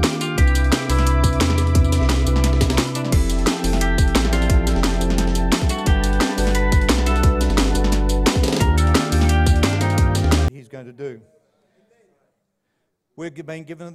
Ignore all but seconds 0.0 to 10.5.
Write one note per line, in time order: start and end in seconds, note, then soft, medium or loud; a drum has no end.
0.00 0.40 D#3 loud
0.00 0.40 A#3 medium
0.00 0.38 D4 medium
0.00 0.40 F4 medium
0.00 0.40 G4 loud
0.00 0.35 F5 medium
0.00 0.35 G5 medium
0.00 3.08 D6 medium
0.00 snare loud
0.00 closed hi-hat medium
0.13 closed hi-hat soft
0.21 0.38 F4 loud
0.21 closed hi-hat medium
0.21 tambourine medium
0.36 0.71 C2 loud
0.36 0.86 C3 medium
0.36 0.87 C4 medium
0.36 0.88 D4 medium
0.36 0.88 E4 medium
0.36 0.91 G4 loud
0.36 3.10 E5 medium
0.36 3.10 B5 medium
0.36 kick loud
0.36 closed hi-hat medium
0.40 0.89 B4 medium
0.47 tambourine soft
0.55 closed hi-hat medium
0.55 tambourine medium
0.64 closed hi-hat soft
0.72 snare loud
0.72 closed hi-hat medium
0.72 closed hi-hat loud
0.89 1.40 C2 medium
0.89 1.20 C3 loud
0.89 1.22 C4 medium
0.89 1.22 D4 medium
0.89 2.74 E4 medium
0.89 1.22 E4 medium
0.89 1.23 B4 loud
0.89 closed hi-hat medium
0.89 open hi-hat medium
0.89 tambourine medium
0.99 snare soft
1.07 closed hi-hat medium
1.07 closed hi-hat loud
1.22 1.72 C3 medium
1.22 1.73 C4 medium
1.22 1.73 D4 medium
1.22 1.74 E4 medium
1.22 kick loud
1.22 closed hi-hat medium
1.22 tambourine medium
1.26 1.74 B4 medium
1.33 closed hi-hat soft
1.41 2.00 E2 medium
1.41 snare loud
1.41 closed hi-hat medium
1.41 closed hi-hat loud
1.50 snare soft
1.58 snare soft
1.58 closed hi-hat medium
1.58 tambourine medium
1.67 closed hi-hat soft
1.73 2.24 C3 medium
1.73 2.24 C4 medium
1.73 2.25 D4 medium
1.73 2.25 E4 medium
1.73 kick loud
1.73 closed hi-hat medium
1.73 closed hi-hat loud
1.78 2.26 B4 medium
1.84 tambourine soft
1.92 snare soft
1.92 closed hi-hat medium
1.92 tambourine medium
2.01 2.25 C2 loud
2.01 snare soft
2.09 snare loud
2.09 closed hi-hat medium
2.09 closed hi-hat loud
2.25 2.78 C2 medium
2.25 2.58 C3 medium
2.25 2.59 C4 medium
2.25 2.59 D4 medium
2.25 2.59 E4 medium
2.25 2.59 B4 loud
2.25 closed hi-hat medium
2.25 tambourine medium
2.36 snare soft
2.44 snare medium
2.44 closed hi-hat medium
2.44 closed hi-hat loud
2.53 snare soft
2.61 kick loud
2.61 snare loud
2.61 closed hi-hat medium
2.61 tambourine medium
2.70 snare loud
2.70 closed hi-hat medium
2.70 tambourine soft
2.78 snare loud
2.78 closed hi-hat medium
2.78 closed hi-hat loud
2.87 closed hi-hat soft
2.94 3.10 C3 medium
2.94 3.10 C4 medium
2.94 3.11 D4 medium
2.94 3.01 D4 medium
2.94 3.11 E4 medium
2.94 3.11 D5 medium
2.94 closed hi-hat medium
2.94 tambourine medium
3.05 snare soft
3.10 3.45 F1 loud
3.10 3.61 F3 medium
3.10 3.61 C4 medium
3.10 3.62 E4 medium
3.10 3.83 E4 loud
3.10 3.62 G4 medium
3.10 5.67 E5 medium
3.10 5.67 G5 medium
3.10 8.40 A5 medium
3.10 kick loud
3.10 closed hi-hat medium
3.10 closed hi-hat loud
3.10 crash loud
3.15 3.63 A4 medium
3.30 closed hi-hat medium
3.30 tambourine medium
3.39 closed hi-hat soft
3.47 snare loud
3.47 closed hi-hat medium
3.47 closed hi-hat loud
3.63 4.14 F1 medium
3.63 3.96 F3 loud
3.63 3.96 C4 medium
3.63 3.96 E4 medium
3.63 3.96 G4 medium
3.63 3.97 A4 loud
3.63 closed hi-hat medium
3.63 open hi-hat medium
3.63 tambourine medium
3.73 snare soft
3.81 4.13 G4 loud
3.81 closed hi-hat loud
3.81 closed hi-hat medium
3.98 kick loud
3.98 closed hi-hat medium
3.98 tambourine medium
4.08 closed hi-hat soft
4.15 4.74 A1 medium
4.15 snare loud
4.15 closed hi-hat loud
4.15 closed hi-hat medium
4.25 snare soft
4.25 snare medium
4.31 4.46 F3 medium
4.31 4.47 C4 medium
4.31 4.48 E4 medium
4.31 4.64 F4 medium
4.31 4.48 G4 medium
4.31 4.48 D5 loud
4.31 snare medium
4.31 closed hi-hat medium
4.31 tambourine medium
4.42 closed hi-hat soft
4.42 tambourine soft
4.47 4.98 F3 medium
4.47 4.98 C4 medium
4.47 4.99 E4 medium
4.47 5.00 G4 medium
4.47 kick loud
4.47 closed hi-hat medium
4.52 5.00 A4 medium
4.67 snare soft
4.67 closed hi-hat medium
4.67 tambourine medium
4.76 5.00 F1 loud
4.76 snare soft
4.84 snare loud
4.84 closed hi-hat medium
5.00 5.51 F1 medium
5.00 5.33 F3 loud
5.00 5.33 C4 medium
5.00 5.33 E4 medium
5.00 5.34 G4 medium
5.00 5.34 A4 loud
5.00 closed hi-hat medium
5.00 tambourine medium
5.10 snare soft
5.18 snare medium
5.18 closed hi-hat medium
5.18 closed hi-hat loud
5.27 snare soft
5.35 closed hi-hat medium
5.35 tambourine medium
5.52 snare loud
5.52 closed hi-hat medium
5.52 closed hi-hat loud
5.62 kick loud
5.62 closed hi-hat soft
5.68 5.83 G3 medium
5.68 5.84 D4 medium
5.68 5.85 F#4 medium
5.68 5.86 F#4 medium
5.68 5.85 A4 medium
5.68 8.41 B4 medium
5.68 5.85 E5 medium
5.68 8.41 F#5 medium
5.68 closed hi-hat medium
5.68 tambourine medium
5.78 tambourine soft
5.84 6.20 G1 loud
5.84 6.35 G3 medium
5.84 6.36 D4 medium
5.84 6.55 G4 loud
5.84 6.37 A4 medium
5.84 6.36 F#5 medium
5.84 kick loud
5.84 closed hi-hat medium
5.89 6.37 B4 medium
6.04 closed hi-hat medium
6.04 tambourine medium
6.13 closed hi-hat soft
6.21 snare loud
6.21 closed hi-hat medium
6.37 6.88 G1 medium
6.37 6.70 G3 loud
6.37 6.70 D4 medium
6.37 6.70 F#4 medium
6.37 6.71 A4 medium
6.37 6.71 B4 loud
6.37 closed hi-hat medium
6.37 open hi-hat medium
6.37 tambourine medium
6.47 snare soft
6.55 6.87 B4 loud
6.55 closed hi-hat medium
6.72 kick loud
6.72 closed hi-hat medium
6.72 tambourine medium
6.81 closed hi-hat soft
6.89 7.49 B1 medium
6.89 snare loud
6.89 closed hi-hat medium
6.89 closed hi-hat loud
6.98 snare soft
7.05 7.20 G3 medium
7.05 7.21 D4 medium
7.05 7.22 F#4 medium
7.05 7.38 A4 medium
7.05 7.22 A4 medium
7.05 7.22 E5 loud
7.05 snare soft
7.05 closed hi-hat medium
7.05 tambourine medium
7.16 closed hi-hat soft
7.16 tambourine soft
7.21 7.72 G3 medium
7.21 7.73 D4 medium
7.21 7.73 F#4 medium
7.21 7.74 A4 medium
7.21 kick loud
7.21 closed hi-hat medium
7.26 7.74 B4 medium
7.41 snare soft
7.41 closed hi-hat medium
7.41 tambourine medium
7.50 7.74 G1 loud
7.50 snare soft
7.50 tambourine soft
7.58 snare loud
7.58 closed hi-hat medium
7.74 8.25 G1 medium
7.74 8.07 G3 loud
7.74 8.07 D4 medium
7.74 8.07 F#4 medium
7.74 8.08 A4 medium
7.74 8.08 B4 loud
7.74 closed hi-hat medium
7.74 tambourine medium
7.84 snare soft
7.92 snare medium
7.92 closed hi-hat medium
8.09 closed hi-hat medium
8.09 tambourine medium
8.26 snare loud
8.26 closed hi-hat medium
8.35 kick loud
8.35 closed hi-hat soft
8.42 8.57 D#3 medium
8.42 8.58 A#3 medium
8.42 8.59 D4 medium
8.42 8.59 F4 medium
8.42 8.59 C5 medium
8.42 10.48 D5 medium
8.42 10.48 F5 medium
8.42 10.48 G5 medium
8.42 snare medium
8.42 closed hi-hat medium
8.42 tambourine medium
8.48 snare medium
8.48 closed hi-hat medium
8.53 snare medium
8.53 snare soft
8.53 closed hi-hat medium
8.53 tambourine soft
8.57 9.09 D#3 medium
8.57 9.10 A#3 medium
8.57 8.77 A#4 loud
8.57 snare medium
8.57 closed hi-hat medium
8.61 8.94 D#2 loud
8.61 9.10 D4 medium
8.61 9.11 F4 medium
8.61 9.11 G4 medium
8.61 kick loud
8.61 closed hi-hat medium
8.78 9.29 A4 loud
8.78 closed hi-hat medium
8.78 tambourine medium
8.87 closed hi-hat soft
8.95 snare loud
8.95 closed hi-hat medium
9.10 9.62 D#2 medium
9.10 9.44 D#3 loud
9.10 9.44 A#3 medium
9.10 9.44 D4 medium
9.10 9.45 F4 medium
9.10 9.45 G4 loud
9.10 closed hi-hat medium
9.10 open hi-hat medium
9.10 tambourine medium
9.21 snare soft
9.29 9.65 G4 loud
9.29 closed hi-hat medium
9.46 kick loud
9.46 closed hi-hat medium
9.46 tambourine medium
9.56 closed hi-hat soft
9.63 10.23 G2 medium
9.63 9.81 D4 medium
9.63 snare loud
9.63 closed hi-hat medium
9.73 snare soft
9.79 9.94 D#3 medium
9.79 9.96 A#3 medium
9.79 9.96 D4 medium
9.79 10.13 D#4 medium
9.79 9.96 F4 medium
9.79 9.96 C5 medium
9.79 snare medium
9.79 closed hi-hat medium
9.79 tambourine medium
9.90 closed hi-hat soft
9.90 tambourine soft
9.95 10.46 D#3 medium
9.95 10.47 A#3 medium
9.95 10.47 D4 medium
9.95 10.48 F4 medium
9.95 kick loud
9.95 closed hi-hat loud
9.95 closed hi-hat medium
10.00 10.48 G4 medium
10.15 snare soft
10.15 closed hi-hat medium
10.15 tambourine medium
10.24 10.48 D#2 loud
10.24 snare soft
10.32 snare loud
10.32 closed hi-hat medium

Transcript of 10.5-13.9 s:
He's going to do. We've been given